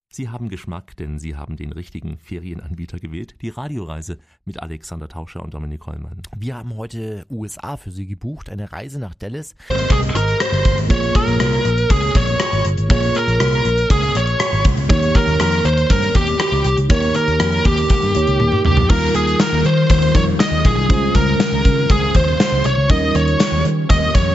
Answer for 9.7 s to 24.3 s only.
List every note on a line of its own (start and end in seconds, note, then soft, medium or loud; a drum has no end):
9.70 9.84 G#1 medium
9.70 10.92 G#2 medium
9.70 10.85 C4 medium
9.70 10.86 G4 medium
9.70 10.86 G#4 medium
9.70 9.92 C5 medium
9.70 10.87 D#5 medium
9.78 closed hi-hat medium
9.90 10.09 C2 medium
9.90 9.98 G#4 medium
9.90 kick medium
9.90 closed hi-hat medium
10.03 closed hi-hat medium
10.15 10.34 G#1 medium
10.15 10.39 A#4 medium
10.15 closed hi-hat medium
10.28 closed hi-hat soft
10.40 10.76 C5 medium
10.40 cross-stick loud
10.40 closed hi-hat medium
10.52 10.62 G1 medium
10.52 closed hi-hat soft
10.65 10.74 G1 medium
10.65 kick medium
10.65 closed hi-hat medium
10.77 10.87 G#1 medium
10.77 closed hi-hat soft
10.88 11.09 A#1 medium
10.88 11.61 A#2 medium
10.88 12.85 A#3 medium
10.88 12.86 F4 medium
10.88 12.86 G#4 medium
10.88 11.14 C#5 loud
10.88 12.87 C#5 medium
10.88 kick loud
10.88 closed hi-hat medium
11.03 closed hi-hat medium
11.15 11.91 A#4 medium
11.15 kick medium
11.15 closed hi-hat medium
11.27 11.37 A#1 medium
11.27 closed hi-hat medium
11.40 11.59 C2 medium
11.40 cross-stick medium
11.40 closed hi-hat medium
11.52 closed hi-hat soft
11.65 11.84 A#1 medium
11.65 closed hi-hat medium
11.78 closed hi-hat medium
11.90 12.09 C#2 medium
11.90 12.16 G#4 medium
11.90 kick medium
11.90 closed hi-hat medium
12.03 closed hi-hat medium
12.15 12.34 A#1 medium
12.15 12.62 C#5 medium
12.15 kick medium
12.15 closed hi-hat medium
12.27 closed hi-hat soft
12.40 cross-stick loud
12.40 closed hi-hat medium
12.52 12.62 G#1 medium
12.52 closed hi-hat soft
12.65 12.74 G1 medium
12.65 closed hi-hat medium
12.77 12.87 G#1 medium
12.77 closed hi-hat soft
12.89 13.09 A#1 loud
12.89 13.61 A#2 medium
12.89 14.85 A#3 medium
12.89 14.86 F4 medium
12.89 14.86 G#4 medium
12.89 13.16 C#5 loud
12.89 14.87 C#5 medium
12.89 kick loud
12.89 closed hi-hat medium
13.03 closed hi-hat medium
13.15 13.87 A#4 medium
13.15 closed hi-hat medium
13.27 13.37 A#1 medium
13.27 closed hi-hat medium
13.40 13.59 C2 medium
13.40 cross-stick medium
13.40 closed hi-hat medium
13.52 closed hi-hat soft
13.65 13.84 A#1 medium
13.65 closed hi-hat medium
13.78 closed hi-hat medium
13.90 14.09 C#2 medium
13.90 14.16 G#4 medium
13.90 kick medium
13.90 closed hi-hat medium
14.03 closed hi-hat soft
14.15 14.34 A#1 medium
14.15 14.62 C#5 medium
14.15 closed hi-hat medium
14.27 closed hi-hat soft
14.40 cross-stick loud
14.40 closed hi-hat medium
14.52 14.62 G#1 medium
14.52 closed hi-hat soft
14.64 14.74 C2 medium
14.64 kick medium
14.64 closed hi-hat medium
14.77 14.86 C#2 medium
14.77 closed hi-hat soft
14.88 15.09 D#2 medium
14.88 15.61 D#3 medium
14.88 16.85 A#3 medium
14.88 16.86 D#4 medium
14.88 16.86 G4 medium
14.88 15.16 C#5 loud
14.88 16.87 C#5 medium
14.88 kick loud
14.88 closed hi-hat medium
15.03 closed hi-hat medium
15.15 15.40 A#4 medium
15.15 kick medium
15.15 closed hi-hat medium
15.27 15.37 D#2 medium
15.27 closed hi-hat soft
15.40 15.59 F2 medium
15.40 15.66 A#4 medium
15.40 cross-stick medium
15.40 closed hi-hat medium
15.52 closed hi-hat soft
15.64 15.83 D#2 medium
15.64 15.91 C5 medium
15.64 closed hi-hat medium
15.78 closed hi-hat medium
15.90 16.09 G2 medium
15.90 16.16 A#4 medium
15.90 kick medium
15.90 closed hi-hat medium
16.02 closed hi-hat medium
16.15 16.34 D#2 medium
16.15 16.40 G4 medium
16.15 kick medium
16.15 closed hi-hat medium
16.27 closed hi-hat medium
16.40 16.76 G4 medium
16.40 cross-stick loud
16.40 closed hi-hat medium
16.52 16.61 C#2 medium
16.52 closed hi-hat soft
16.64 16.74 C2 medium
16.64 closed hi-hat medium
16.77 16.87 C#2 medium
16.77 closed hi-hat medium
16.89 17.09 D#2 medium
16.89 17.61 D#3 medium
16.89 18.12 A#3 medium
16.89 18.13 D#4 medium
16.89 18.13 G4 medium
16.89 18.13 A#4 medium
16.89 17.14 C#5 medium
16.89 kick loud
16.89 closed hi-hat medium
17.03 closed hi-hat medium
17.14 17.66 A#4 medium
17.14 closed hi-hat medium
17.28 17.37 D#2 medium
17.28 closed hi-hat soft
17.40 17.59 F2 medium
17.40 cross-stick medium
17.40 closed hi-hat medium
17.52 closed hi-hat soft
17.65 17.84 D#2 medium
17.65 18.62 G4 medium
17.65 kick medium
17.65 closed hi-hat medium
17.78 closed hi-hat medium
17.90 kick medium
17.90 closed hi-hat medium
18.02 18.12 G2 medium
18.02 closed hi-hat soft
18.15 18.25 D#2 medium
18.15 18.90 A#3 soft
18.15 18.88 D#4 soft
18.15 18.90 G4 soft
18.15 18.91 C#5 soft
18.15 closed hi-hat medium
18.27 18.37 C#2 medium
18.27 closed hi-hat soft
18.40 18.49 D#2 medium
18.40 high tom medium
18.52 mid tom soft
18.65 18.75 C#2 medium
18.65 18.90 G4 medium
18.65 mid tom medium
18.77 18.87 F2 medium
18.77 floor tom medium
18.89 19.09 D#2 medium
18.89 20.88 D#3 medium
18.89 19.61 D#3 medium
18.89 20.12 G3 medium
18.89 20.87 G3 medium
18.89 20.12 D#4 medium
18.89 20.87 F4 medium
18.89 20.13 F4 medium
18.89 19.15 A#4 medium
18.89 20.13 A#4 medium
18.89 kick loud
18.89 crash medium
19.15 19.34 D#2 medium
19.15 19.39 G#4 medium
19.15 closed hi-hat medium
19.27 closed hi-hat medium
19.40 19.66 A#4 medium
19.40 snare medium
19.40 closed hi-hat medium
19.52 19.62 D#2 medium
19.65 19.84 D#3 medium
19.65 19.89 C5 medium
19.65 closed hi-hat medium
19.90 20.09 D#2 medium
19.90 20.16 C5 medium
19.90 kick medium
19.90 closed hi-hat medium
20.02 closed hi-hat soft
20.14 20.34 F2 medium
20.14 20.90 G3 soft
20.14 20.90 D#4 soft
20.14 20.89 F4 soft
20.14 20.90 A#4 soft
20.14 20.23 C#5 medium
20.14 kick medium
20.14 closed hi-hat medium
20.40 20.66 D#5 medium
20.40 snare loud
20.40 closed hi-hat medium
20.51 20.61 D#2 medium
20.65 20.74 A#1 medium
20.65 21.16 G#4 medium
20.65 kick medium
20.65 closed hi-hat medium
20.77 20.87 C2 medium
20.88 21.09 C#2 medium
20.88 21.61 C#3 medium
20.88 22.88 C#3 medium
20.88 22.85 G#3 medium
20.88 22.85 C#4 medium
20.88 22.88 F4 medium
20.88 22.86 F4 medium
20.88 22.88 C5 medium
20.88 22.86 C5 medium
20.88 kick loud
20.88 closed hi-hat medium
21.15 21.34 C#2 medium
21.15 21.91 A#4 medium
21.15 kick medium
21.15 closed hi-hat medium
21.40 snare medium
21.40 closed hi-hat medium
21.52 21.62 C#2 medium
21.65 21.84 C#3 medium
21.65 kick medium
21.65 closed hi-hat medium
21.90 22.09 C#2 medium
21.90 22.14 G#4 medium
21.90 kick medium
21.90 closed hi-hat medium
22.15 22.34 D#2 medium
22.15 22.66 C5 medium
22.15 kick medium
22.15 closed hi-hat medium
22.40 snare loud
22.40 closed hi-hat medium
22.52 22.62 C#2 medium
22.64 22.74 C2 medium
22.64 22.89 C#5 medium
22.64 closed hi-hat medium
22.77 22.86 C#2 medium
22.89 24.35 D#3 medium
22.89 23.61 D#3 medium
22.89 24.35 G3 medium
22.89 24.35 C#4 medium
22.89 24.35 D#4 medium
22.89 24.35 G4 medium
22.89 24.35 A#4 medium
22.89 23.16 D#5 loud
22.89 kick loud
22.89 closed hi-hat medium
23.14 23.33 D#2 medium
23.14 23.62 C#5 medium
23.14 closed hi-hat medium
23.28 closed hi-hat medium
23.40 snare medium
23.40 closed hi-hat medium
23.40 tambourine medium
23.52 23.61 D#2 medium
23.65 23.84 D#3 medium
23.65 closed hi-hat medium
23.90 24.09 D#2 medium
23.90 24.13 D#5 loud
23.90 kick medium
23.90 closed hi-hat medium
24.15 24.34 F2 medium
24.15 24.35 C#5 loud
24.15 kick medium
24.15 closed hi-hat medium